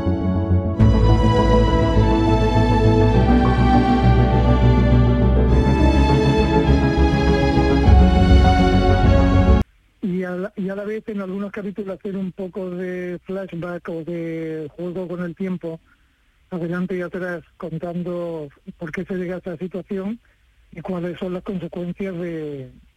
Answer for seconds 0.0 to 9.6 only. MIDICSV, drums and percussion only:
0, 0, Header, 1, 2, 480
1, 0, Start_track
1, 0, Tempo, 588235
1, 652, Time_signature, 4, 2, 24, 8
1, 7847, End_track
2, 0, Start_track
2, 0, Title_t, "Taiko and cinematic ensemble drums"
2, 652, Note_on_c, 9, 41, 52
2, 734, Note_off_c, 9, 41, 0
2, 1376, Note_on_c, 9, 41, 33
2, 1457, Note_off_c, 9, 41, 0
2, 4498, Note_on_c, 9, 41, 59
2, 4580, Note_off_c, 9, 41, 0
2, 5218, Note_on_c, 9, 41, 33
2, 5300, Note_off_c, 9, 41, 0
2, 6417, Note_on_c, 9, 41, 76
2, 6499, Note_off_c, 9, 41, 0
2, 6777, Note_on_c, 9, 41, 65
2, 6858, Note_off_c, 9, 41, 0
2, 7375, Note_on_c, 9, 41, 58
2, 7456, Note_off_c, 9, 41, 0
2, 7735, Note_on_c, 9, 41, 68
2, 7816, Note_off_c, 9, 41, 0
2, 7847, End_track
0, 0, End_of_file